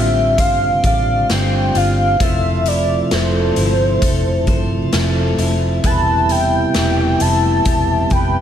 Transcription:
Already playing: fingered electric bass A1, tonewheel organ D3 G3 C4 F4, twelve-string acoustic guitar G3 F4 C5 D5, soft synth lead E5
0.38 fingered electric bass G1, twelve-string acoustic guitar C5, soft synth lead F5, kick, closed hi-hat
0.84 fingered electric bass A1, twelve-string acoustic guitar D5, soft synth lead F5, kick, closed hi-hat
1.30 fingered electric bass G1, twelve-string acoustic guitar C5, soft synth lead G5, snare, closed hi-hat
1.75 fingered electric bass G1, twelve-string acoustic guitar F4, soft synth lead F5, closed hi-hat
2.20 fingered electric bass F1, tonewheel organ C3 F3 A3 E4, twelve-string acoustic guitar F3 C5, soft synth lead E5, kick, closed hi-hat
2.66 twelve-string acoustic guitar E4, soft synth lead D5, closed hi-hat
3.11 fingered electric bass F1, twelve-string acoustic guitar A4, soft synth lead C5, snare, closed hi-hat
3.56 fingered electric bass G1, twelve-string acoustic guitar E4, closed hi-hat
4.02 fingered electric bass F1, twelve-string acoustic guitar A4, kick, closed hi-hat
4.47 fingered electric bass G1, twelve-string acoustic guitar C5, kick, closed hi-hat
4.93 fingered electric bass F1, twelve-string acoustic guitar A4, snare, closed hi-hat
5.38 fingered electric bass F1, twelve-string acoustic guitar E4, closed hi-hat
5.84 fingered electric bass E1, twelve-string acoustic guitar E3 B4, tonewheel organ G3 B3 E4, soft synth lead A5, kick, closed hi-hat
6.29 twelve-string acoustic guitar E4, soft synth lead G5, closed hi-hat
6.74 fingered electric bass E1, twelve-string acoustic guitar G4, snare, closed hi-hat
7.20 fingered electric bass F1, twelve-string acoustic guitar E4, soft synth lead A5, closed hi-hat
7.65 fingered electric bass E1, twelve-string acoustic guitar G4, kick, closed hi-hat
8.10 fingered electric bass F1, twelve-string acoustic guitar B4, soft synth lead G5, kick, closed hi-hat

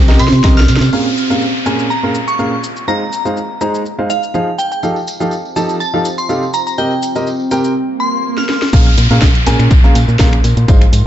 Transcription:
Already playing: fm bass C2, ambient pad C4 G4 C5
0.01 snare, tambourine
0.08 upright piano C3 C4 G4 A#4 D#5, snare, closed hi-hat, tambourine
0.11 snare
0.13 snare, tambourine
0.19 fm bass C3, synth bell C6, open hi-hat, tambourine
0.28 snare
0.32 fm bass C3, closed hi-hat, tambourine
0.43 fm bass C2, upright piano C3 C4 G4 A#4 D#5, kick, snare, closed hi-hat, tambourine
0.57 synth bell F6, snare, closed hi-hat, tambourine
0.60 snare
0.68 fm bass C3, snare, open hi-hat, tambourine
0.76 snare
0.81 fm bass C3, snare, closed hi-hat, tambourine
0.93 upright piano A#2 C#4 G#4 A#4 F5, ambient pad A#4, crash, downlifter, shaker
1.16 ambient pad F5, shaker
1.30 upright piano A#2 C#4 G#4 A#4 F5, shaker
1.42 shaker
1.60 ambient pad C6
1.66 upright piano A#2 C#4 G#4 A#4 G#5, shaker
1.79 shaker
1.90 synth bell A#5, shaker
2.03 upright piano A#2 C#4 G#4 A#4 F5
2.15 shaker
2.28 synth bell C#6, shaker
2.39 upright piano A#2 C#4 G#4 A#4 F5, shaker
2.64 shaker
2.77 shaker
2.88 upright piano G#3 D#4 G#4 C5 F5, ambient pad G#4, synth bell A#5, shaker
3.02 ambient pad D#5
3.10 ambient pad A#5, shaker
3.25 upright piano G#3 D#4 G#4 C5 F5, shaker
3.37 shaker
3.61 upright piano G#3 D#4 G#4 C5 A#5, shaker
3.74 shaker
3.86 shaker
3.99 upright piano G#3 D#4 G#4 C5 F5
4.10 synth bell F5, shaker
4.23 shaker
4.34 upright piano F3 D#4 G#4 C5 F5, shaker
4.58 ambient pad F4, synth bell G5, shaker
4.72 ambient pad C5, synth bell G5, shaker
4.83 upright piano F3 D#4 G4 A4 F5, tambourine, shaker
4.96 tambourine
5.07 tambourine, shaker
5.16 ambient pad G5
5.20 upright piano F3 D#4 G4 A4 F5, tambourine, shaker
5.31 tambourine, shaker
5.45 tambourine
5.56 upright piano F3 D#4 G4 A4 A5, tambourine, shaker
5.69 tambourine, shaker
5.80 synth bell A5, tambourine, shaker
5.94 upright piano F3 D#4 G4 A4 F5, tambourine
6.05 tambourine, shaker
6.18 synth bell C6, tambourine, shaker
6.29 upright piano C3 D#4 G4 A4 F5, tambourine, shaker
6.43 tambourine
6.54 synth bell A#5, tambourine, shaker
6.67 synth bell A#5, tambourine, shaker
6.78 upright piano C3 C4 G4 A#4 D#5, synth bell G5, tambourine, shaker
6.91 tambourine
7.03 tambourine, shaker
7.16 upright piano C3 C4 G4 A#4 D#5, tambourine, shaker
7.27 tambourine, shaker
7.40 tambourine
7.51 upright piano C3 C4 G4 A#4 G5, tambourine, shaker
7.64 tambourine, shaker
7.76 swell
8.00 synth bell C6
8.38 synth bell F6, snare
8.49 snare
8.62 snare
8.73 fm bass A#1, upright piano A#2 C#4 G#4 A#4 F5, ambient pad A#4, kick, closed hi-hat, crash, tambourine, downlifter, shaker
8.83 ambient pad F5, closed hi-hat, shaker
8.97 fm bass A#2, open hi-hat, tambourine, shaker
9.11 fm bass A#2, upright piano A#2 C#4 G#4 A#4 F5, ambient pad C6, snare, closed hi-hat, shaker
9.22 fm bass A#1, kick, snare, closed hi-hat, tambourine, shaker
9.35 closed hi-hat, shaker
9.46 fm bass A#2, upright piano A#2 C#4 G#4 A#4 G#5, open hi-hat, tambourine, shaker
9.59 fm bass A#2, finger snap, shaker
9.71 fm bass A#1, kick, closed hi-hat, tambourine, shaker
9.84 upright piano A#2 C#4 G#4 A#4 F5, snare, shaker
9.95 fm bass A#2, open hi-hat, tambourine, shaker
10.08 fm bass A#2, shaker
10.19 fm bass A#1, upright piano A#2 C#4 G#4 A#4 F5, kick, snare, closed hi-hat, tambourine, shaker
10.33 finger snap, shaker
10.44 fm bass A#2, open hi-hat, tambourine, shaker
10.57 fm bass A#2, closed hi-hat, shaker
10.68 fm bass G#1, upright piano G#3 D#4 G#4 C5 F5, ambient pad G#4, kick, closed hi-hat, tambourine, shaker
10.81 finger snap, closed hi-hat, shaker
10.93 fm bass G#2, open hi-hat, tambourine, shaker

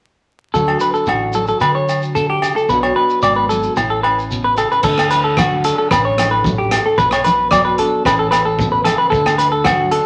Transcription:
0.54 fingered electric bass D2, nylon-string guitar D3 F#3 A3 D4 F#4, clean electric guitar A4, shekere
0.68 low agogo
0.80 nylon-string guitar A3, clean electric guitar B4, shekere
0.94 clean electric guitar A4, shekere
1.06 fingered electric bass A1, nylon-string guitar D4, clean electric guitar F#4, low agogo, shekere
1.33 nylon-string guitar F#3, clean electric guitar A4, shekere
1.47 clean electric guitar A4, shekere
1.61 fingered electric bass D3, clean electric guitar B4, low agogo, shekere
1.75 clean electric guitar C#5
1.89 nylon-string guitar F#4, low agogo, shekere
2.02 shekere
2.15 nylon-string guitar D3, clean electric guitar A4, shekere
2.30 clean electric guitar G4
2.42 nylon-string guitar C#3, low agogo, shekere
2.56 clean electric guitar A4, shekere
2.68 fingered electric bass B1, nylon-string guitar B2 F#3 B3 D4, clean electric guitar B4, shekere
2.72 nylon-string guitar F#4
2.83 clean electric guitar C#5, low agogo
2.96 nylon-string guitar B3, clean electric guitar B4
3.10 shekere
3.22 fingered electric bass G#1, nylon-string guitar D4, clean electric guitar D5, low agogo, shekere
3.36 clean electric guitar B4
3.49 nylon-string guitar F#3, clean electric guitar A4, shekere
3.63 shekere
3.76 fingered electric bass A1, nylon-string guitar A2 E4, muted clean electric guitar stroke, low agogo, shekere
3.90 clean electric guitar A4
4.03 nylon-string guitar C#4, clean electric guitar B4, low agogo
4.19 shekere
4.30 nylon-string guitar B2, shekere
4.44 clean electric guitar B4
4.57 nylon-string guitar C#3, clean electric guitar A4, low agogo, shekere
4.72 clean electric guitar B4, shekere
4.83 fingered electric bass D2, nylon-string guitar D3, clean electric guitar A4, kick, crash, muted conga, shekere
4.98 cross-stick, low agogo
5.11 clean electric guitar B4, closed hi-hat, muted conga, shekere
5.24 clean electric guitar A4
5.37 nylon-string guitar F#3, clean electric guitar F#4, kick, cross-stick, high conga, low agogo, shekere
5.64 nylon-string guitar D4, clean electric guitar A4, closed hi-hat, shekere
5.78 clean electric guitar A4
5.90 fingered electric bass A1, nylon-string guitar A2, clean electric guitar B4, kick, cross-stick, muted conga, low agogo, shekere
6.05 clean electric guitar C#5
6.17 nylon-string guitar A3, cross-stick, closed hi-hat, high conga, low agogo, shekere
6.31 clean electric guitar B4
6.44 nylon-string guitar F#3, kick, high conga, shekere
6.58 clean electric guitar G4
6.71 nylon-string guitar A4, cross-stick, closed hi-hat, muted conga, low agogo, shekere
6.86 clean electric guitar A4
6.98 fingered electric bass B1, nylon-string guitar B2, clean electric guitar B4, kick, muted conga, shekere
7.11 clean electric guitar C#5, cross-stick, low agogo
7.24 clean electric guitar B4, closed hi-hat, muted conga, high conga, shekere
7.51 nylon-string guitar F#3, clean electric guitar D5, kick, cross-stick, low agogo, shekere
7.65 clean electric guitar B4
7.78 nylon-string guitar D4, clean electric guitar A4, closed hi-hat
8.05 fingered electric bass A1, nylon-string guitar A2 E3 C#4 E4 A4, clean electric guitar B4, kick, cross-stick, low agogo, shekere
8.19 clean electric guitar A4
8.31 clean electric guitar B4, cross-stick, closed hi-hat, low agogo, shekere
8.45 clean electric guitar A4
8.57 nylon-string guitar B2, kick, high conga, low conga, shekere
8.72 clean electric guitar B4
8.85 nylon-string guitar C#3, clean electric guitar A4, cross-stick, closed hi-hat, muted conga, high conga, low agogo, shekere
8.98 clean electric guitar B4
9.10 fingered electric bass D2, nylon-string guitar D3, clean electric guitar A4, kick, shekere
9.26 cross-stick, low agogo
9.38 clean electric guitar B4, closed hi-hat, muted conga, shekere
9.52 clean electric guitar A4
9.64 nylon-string guitar F#3, clean electric guitar F#4, kick, cross-stick, high conga, low agogo, shekere
9.91 nylon-string guitar D4, clean electric guitar A4, closed hi-hat

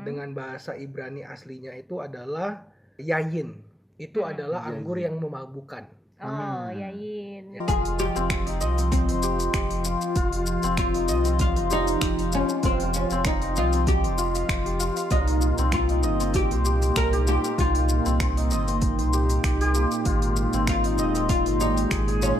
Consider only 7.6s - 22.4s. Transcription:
Already playing: analog synth pad F3 F4, santur C4 D#4 G4 C5 D#5
7.68 sub bass F1, santur F4, oud G#4, kick, open hi-hat, shaker
7.85 open hi-hat
7.99 oud G4, shaker
8.16 sub bass F1, santur C4, shaker
8.30 santur C4, finger snap, kick, open hi-hat, shaker
8.47 santur D#4, open hi-hat
8.61 sub bass C2, santur D#5, shaker
8.78 santur C4, open hi-hat, shaker
8.92 oud C4, kick, open hi-hat, shaker
9.09 sub bass F1, santur C5, open hi-hat
9.23 santur G4, shaker
9.40 open hi-hat, shaker
9.54 sub bass F1, santur G4, finger snap, kick, open hi-hat, shaker
9.71 open hi-hat
9.85 santur F4, shaker
10.01 shaker
10.16 sub bass F1, santur F4, kick, open hi-hat, shaker
10.32 open hi-hat
10.46 shaker
10.63 sub bass F1, santur C4, shaker
10.77 santur C4, oud F4, finger snap, kick, open hi-hat, shaker
10.94 santur D#4, open hi-hat
11.08 sub bass C2, santur D#5, shaker
11.25 santur C4, open hi-hat, shaker
11.39 oud F4, kick, open hi-hat, shaker
11.56 sub bass F1, santur C5, open hi-hat
11.71 oud D#4, santur G4, shaker
11.87 open hi-hat, shaker
12.01 sub bass F1, santur G4, finger snap, kick, open hi-hat, shaker
12.19 open hi-hat
12.32 oud C#4, santur F4, shaker
12.49 shaker
12.63 sub bass F1, oud C4, santur F4, kick, open hi-hat, shaker
12.80 open hi-hat
12.94 oud C#4, shaker
13.10 sub bass F1, santur C4, shaker
13.25 santur C4, oud D#4, finger snap, kick, open hi-hat, shaker
13.42 santur D#4, open hi-hat
13.56 sub bass C2, oud F4, santur D#5, shaker
13.73 santur C4, open hi-hat, shaker
13.87 oud G4, kick, open hi-hat, shaker
14.04 sub bass F1, santur C5, open hi-hat
14.18 santur F4, shaker
14.35 santur F5, open hi-hat, shaker
14.49 sub bass F1, santur C5, finger snap, kick, open hi-hat, shaker
14.66 santur G4, open hi-hat
14.80 santur F4, shaker
14.96 santur F5, open hi-hat, shaker
15.11 sub bass C2, analog synth pad A#2 A#3 D#4, oud D#4, santur F4, kick, open hi-hat, shaker
15.28 open hi-hat
15.41 shaker
15.58 sub bass C2, santur C4, shaker
15.72 santur C4, oud F4, finger snap, kick, open hi-hat, shaker
15.89 santur D#4, open hi-hat
16.03 sub bass G1, santur D#5, shaker
16.20 santur C4, open hi-hat, shaker
16.34 oud G4, kick, open hi-hat, shaker
16.51 sub bass C2, santur C5, open hi-hat
16.65 santur G4, shaker
16.82 open hi-hat, shaker
16.96 sub bass C2, oud A#4, finger snap, kick, open hi-hat, shaker
17.13 santur G4, open hi-hat
17.27 santur F4, oud G4, shaker
17.44 shaker
17.58 sub bass C2, santur F4, oud F4, kick, open hi-hat, shaker
17.75 open hi-hat
17.89 shaker
18.06 sub bass C2, santur C4, shaker
18.20 santur C4, finger snap, kick, open hi-hat, shaker
18.37 santur D#4, open hi-hat
18.51 sub bass G1, santur D#5, shaker
18.68 santur C4, open hi-hat, shaker
18.82 kick, open hi-hat, shaker
18.99 sub bass C2, santur C5, open hi-hat
19.13 santur G4, shaker
19.30 open hi-hat, shaker
19.44 sub bass C2, santur G4, finger snap, kick, open hi-hat, shaker
19.61 santur G4, open hi-hat
19.75 santur F4, shaker
19.92 shaker
20.05 sub bass G#1, analog synth pad G#3, santur F4, kick, open hi-hat, shaker
20.22 open hi-hat
20.36 shaker
20.53 sub bass G#1, santur C4, shaker
20.67 santur C4, oud F4, finger snap, kick, open hi-hat, shaker
20.84 santur D#4, open hi-hat
20.98 sub bass D#1, santur D#5, shaker
21.15 santur C4, open hi-hat, shaker
21.29 oud F4, kick, open hi-hat, shaker
21.46 sub bass G#1, santur C5, open hi-hat
21.60 oud D#4, santur G4, shaker
21.77 open hi-hat, shaker
21.91 sub bass G#1, santur G#4, finger snap, kick, open hi-hat, shaker
22.08 santur G#4, open hi-hat
22.22 oud C#4, santur F4, shaker

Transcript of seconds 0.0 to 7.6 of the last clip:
dengan bahasa Ibrani aslinya itu adalah yayin. Itu Hmm. adalah Yayin. anggur yang memabukkan. Oh, Hmm. yayin ya.